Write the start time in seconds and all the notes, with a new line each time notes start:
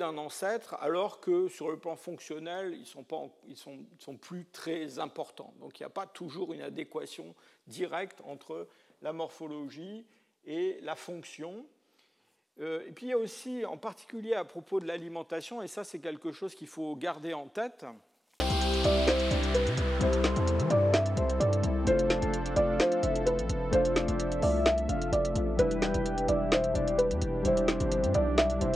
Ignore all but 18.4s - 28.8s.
Already playing: C3 G3 C4 E4 G4 C5, downlifter
18.40 G5
18.48 C2 G3 C4, closed hi-hat
18.52 G4
18.61 closed hi-hat
18.74 closed hi-hat
18.82 C2 G3 C4 D5 E5, closed hi-hat
18.86 E4
18.95 G3 C4
18.99 E4
19.07 C5, snare, closed hi-hat
19.20 closed hi-hat
19.31 C2 D5, closed hi-hat
19.43 closed hi-hat
19.55 B4, closed hi-hat
19.67 C3, closed hi-hat
19.77 C2, closed hi-hat
19.99 C2 G3 C4 A4 C5, closed hi-hat
20.03 E4
20.13 closed hi-hat
20.24 C5, snare, closed hi-hat
20.34 E2 G3 C4, closed hi-hat
20.38 E4
20.47 closed hi-hat
20.60 E3, closed hi-hat
20.69 G2 G3 C4 D5, closed hi-hat
20.73 E4
20.81 G3 C4
20.85 E4
20.93 E5, snare, closed hi-hat
21.06 closed hi-hat
21.15 C2 G3 C4 C5, closed hi-hat
21.19 E4
21.30 closed hi-hat
21.40 G2 D5, closed hi-hat
21.53 closed hi-hat
21.61 C2 G3 C4, closed hi-hat
21.65 E4
21.84 F1 F3 A3 D4 C5, closed hi-hat
21.89 F4
21.99 closed hi-hat
22.10 A5, snare, closed hi-hat
22.20 F1 A3 D4, closed hi-hat
22.24 F4
22.34 closed hi-hat
22.46 closed hi-hat
22.54 F1 A3 D4 D5 F5, closed hi-hat
22.58 F4
22.67 A3 D4
22.71 F4
22.80 C5, snare, closed hi-hat
22.92 closed hi-hat
23.03 F1 E5, closed hi-hat
23.16 closed hi-hat
23.26 B4, closed hi-hat
23.39 A1, closed hi-hat
23.49 F1, closed hi-hat
23.71 F1 A3 D4 C5 E5, closed hi-hat
23.75 F4
23.85 closed hi-hat
23.96 D5, snare, closed hi-hat
24.06 F1 A3 D4, closed hi-hat
24.10 F4
24.20 closed hi-hat
24.32 closed hi-hat
24.40 C2 A3 D4 D5 E5, open hi-hat
24.44 F4
24.53 A3 D4
24.57 F4
24.66 E5, snare, closed hi-hat
24.78 closed hi-hat
24.87 F1 A3 D4 F5, closed hi-hat
24.91 F4
25.02 closed hi-hat
25.12 F1 D5, closed hi-hat
25.25 closed hi-hat
25.33 A1 A3 D4, closed hi-hat
25.38 F4
25.57 E1 B2 E3 G3 D4 G4 B4, closed hi-hat
25.61 E4
25.71 closed hi-hat
25.82 G5, snare, closed hi-hat
25.94 E1, closed hi-hat
26.06 closed hi-hat
26.18 closed hi-hat
26.26 E1 G3 D4 D5 E5, closed hi-hat
26.31 E4
26.52 C5, snare, closed hi-hat
26.64 closed hi-hat
26.73 E1 G3 D4 D5, closed hi-hat
26.77 E4
26.88 closed hi-hat
26.98 B4, closed hi-hat
27.11 E2, closed hi-hat
27.22 E1, closed hi-hat
27.43 E1 G3 D4 C5, closed hi-hat
27.47 E4
27.57 closed hi-hat
27.68 C5, snare, closed hi-hat
27.80 G1, closed hi-hat
27.92 closed hi-hat
28.04 G2, closed hi-hat
28.13 B1 G3 D4 D5, closed hi-hat
28.17 E4
28.38 E5, snare, closed hi-hat
28.50 closed hi-hat
28.59 E1 G3 D4 C5, closed hi-hat
28.63 E4